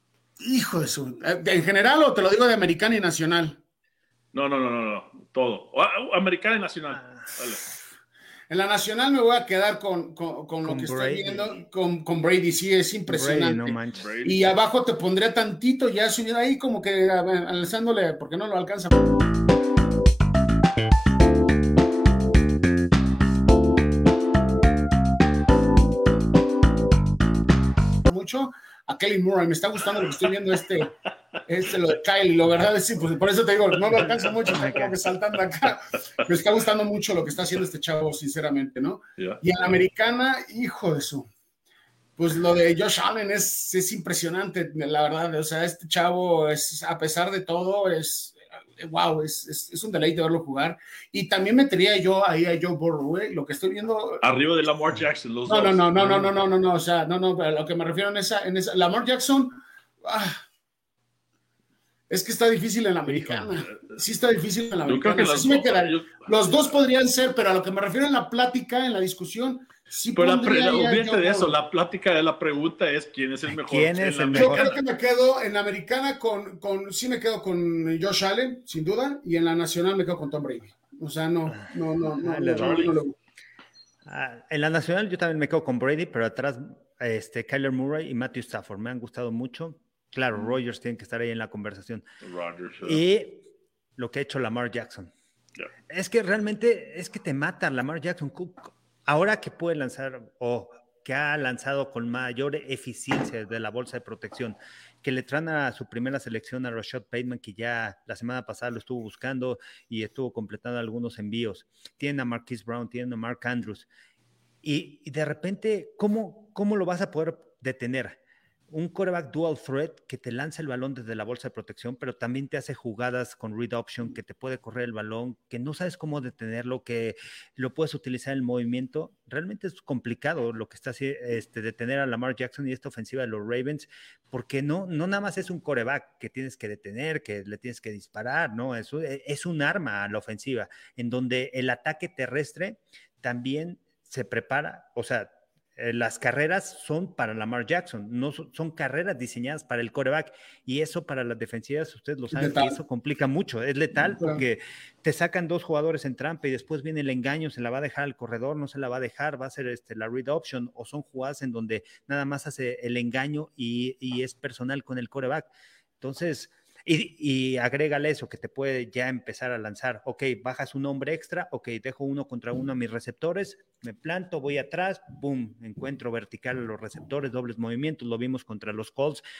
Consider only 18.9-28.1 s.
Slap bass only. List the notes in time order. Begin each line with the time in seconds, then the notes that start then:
18.91 A1
19.20 A1
19.77 A1
20.20 G1
20.34 C2
20.48 A1
20.77 A2
21.06 C2
21.20 D2
21.49 D2
22.06 C2
22.35 D2
22.63 F2
22.92 C2
23.20 C2
23.49 D2
23.77 D2
24.34 C2
24.63 D2
24.92 C2
25.20 D2
25.49 A1
26.06 A1
26.63 A1
26.92 G1
27.20 A1
27.48 C2
27.77 G1
28.06 A1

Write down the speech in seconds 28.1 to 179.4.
mucho, a Kelly Murray. Me está gustando lo que estoy viendo este, este lo de Kylie. Lo verdad es sí, pues por eso te digo, no lo alcanza mucho, me que saltando acá. Me está gustando mucho lo que está haciendo este chavo, sinceramente, ¿no? Y en la americana, hijo de su. Pues lo de Josh Allen es, es impresionante, la verdad. O sea, este chavo es, a pesar de todo, es wow, es, es, un deleite verlo jugar. Y también metería yo ahí a Joe Burrow, lo que estoy viendo. Arriba de Lamar Jackson, los no, No, no, no, no, no, no, no, no, o sea, no, no, lo que me refiero en esa, en esa, Lamar Jackson, ah, es que está difícil en la americana. Sí está difícil en la americana. Los dos podrían ser, pero a lo que me refiero en la plática, en la discusión, sí Pero la, de eso, la plática de la pregunta es quién es el mejor. ¿Quién es el mejor? Yo creo que me quedo en la americana con, con, sí me quedo con Josh Allen, sin duda, y en la nacional me quedo con Tom Brady. O sea, no, no, no, no. no, ah, en la nacional yo también me quedo con Brady, pero atrás este, Kyler Murray y Matthew Stafford me han gustado mucho. Claro, Rogers tiene que estar ahí en la conversación. Y lo que ha hecho Lamar Jackson. Es que realmente es que te mata Lamar Jackson. Ahora que puede lanzar o que ha lanzado con mayor eficiencia de la bolsa de protección, que le traen a su primera selección a Rashad Bateman, que ya la semana pasada lo estuvo buscando y estuvo completando algunos envíos. Tienen a Marquise Brown, tienen a Mark Andrews. Y, y de repente, ¿cómo, ¿cómo lo vas a poder detener? Un coreback dual threat que te lanza el balón desde la bolsa de protección, pero también te hace jugadas con read option, que te puede correr el balón, que no sabes cómo detenerlo, que lo puedes utilizar en el movimiento. Realmente es complicado lo que está haciendo, este, detener a Lamar Jackson y esta ofensiva de los Ravens, porque no, no nada más es un coreback que tienes que detener, que le tienes que disparar, ¿no? Es, es un arma a la ofensiva, en donde el ataque terrestre también se prepara, o sea, eh, las carreras son para Lamar Jackson, no son, carreras diseñadas para el coreback. Y eso para las defensivas, ustedes lo saben, que eso complica mucho. Es letal porque te sacan dos jugadores en trampa y después viene el engaño, se la va a dejar al corredor, no se la va a dejar, va a ser este, la read option, o son jugadas en donde nada más hace el engaño y, y es personal con el coreback. Entonces, y, y, agrégale eso, que te puede ya empezar a lanzar. Ok, bajas un hombre extra, ok, dejo uno contra uno a mis receptores, me planto, voy atrás, boom, encuentro vertical a los receptores, dobles movimientos, lo vimos contra los Colts,